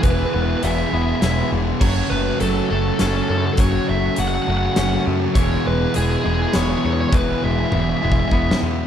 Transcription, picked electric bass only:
X:1
M:3/4
L:1/8
Q:1/4=102
K:E
V:1 name="Picked electric bass" clef=bass
E,,, E,,, E,,, E,,, E,,, E,,, | F,,, F,,, F,,, F,,, F,,, F,, | F,,, F,,, F,,, F,,, F,,, F,, | E,,, E,,, E,,, E,,, E,,, E,, |
E,,, E,,, E,,, E,,, E,,, E,, |]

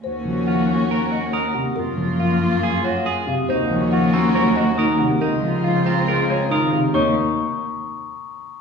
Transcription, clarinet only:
X:1
M:4/4
L:1/8
Q:1/4=139
K:Ebdor
V:1 name="Clarinet"
G G G G G G G z | F F F F F F F z | G G G G G G G z | F F F F F F F z |
z8 |]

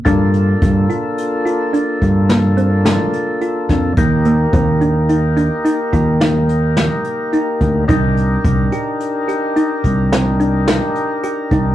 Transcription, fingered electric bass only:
X:1
M:7/4
L:1/8
Q:1/4=107
K:Gm
V:1 name="Fingered electric bass" clef=bass
G,,2 G,, z4 G,,4 z2 F,, | E,,2 E,,4 z E,,4 z2 D,, | C,,2 C,, z4 C,,4 z2 C,, |]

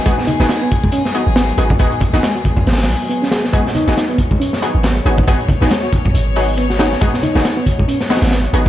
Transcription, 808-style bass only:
X:1
M:4/4
L:1/16
Q:"Swing 16ths" 1/4=138
K:G#m
V:1 name="808-style bass" clef=bass
G,,, z2 G,,, z6 z G,,,2 z G,,, z | G,,, z2 G,,, z4 G,,,2 B,,, z4 z | G,,, z2 G,,, z6 z G,,,2 z G,,, z | G,,, z2 G,,, z4 G,,,6- G,,, z |
G,,, z2 G,,, z6 z G,,,2 z G,,, z |]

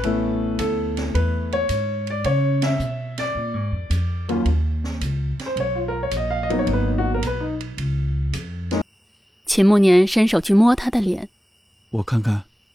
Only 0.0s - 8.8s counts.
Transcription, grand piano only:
X:1
M:4/4
L:1/16
Q:"Swing" 1/4=109
K:Amix
V:1 name="Grand piano"
B4 A4 B2 c4 d2 | c2 e4 d8 z2 | [K:Ebm] z6 z =c d F B d e f e d | c E G B c E z8 z2 |]
V:2 name="Grand piano"
[A,B,CE]8- [A,B,CE]2 z6 | z12 z2 [^D,,F,^A,C^E]2 | [K:Ebm] z12 z2 [G,B,CE]2- | [G,B,CE]4 z8 z2 [A,B,DE]2 |]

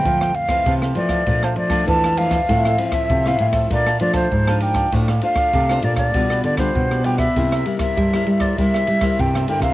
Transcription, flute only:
X:1
M:4/4
L:1/16
Q:1/4=98
K:F
V:1 name="Flute"
g2 f4 d3 c d2 a2 f2- | f3 e2 f f2 d2 d c3 g2 | z2 f4 d d3 d c3 g e- | e3 e4 d e4 g2 g f |]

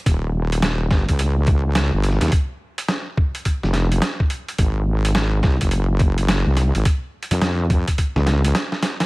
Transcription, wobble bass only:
X:1
M:4/4
L:1/16
Q:"Swing 16ths" 1/4=106
K:Ebmix
V:1 name="Wobble bass" clef=bass
E,,,6 G,,, D,,6 G,,,2 E,, | z8 z F,,,3 z4 | A,,,6 C,, _G,,,6 C,,2 A,,, | z3 F,, F,,3 z2 D,,3 z4 |]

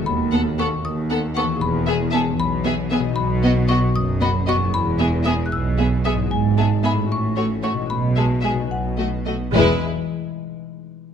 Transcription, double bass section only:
X:1
M:6/8
L:1/8
Q:3/8=76
K:E
V:1 name="Double bass section" clef=bass
D,,3 D,,3 | E,,,3 B,,,3 | B,,,3 F,,,3 | E,,,3 B,,,3 |
G,,,3 A,,,3 | B,,,3 B,,,3 | E,,, z4 z |]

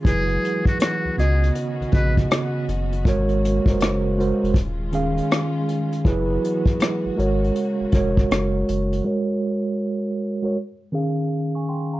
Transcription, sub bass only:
X:1
M:4/4
L:1/16
Q:"Swing 16ths" 1/4=80
K:Ebdor
V:1 name="Sub bass" clef=bass
G,,,2 z3 D,, D,,2 z B,,, B,,,2 z2 G,,,2 | A,,,3 G,,,4 F,,, E,,,4 z4 | G,,,2 z3 A,,, A,,,2 z F,,, F,,,2 G,,,2 G,,,2 | z16 |]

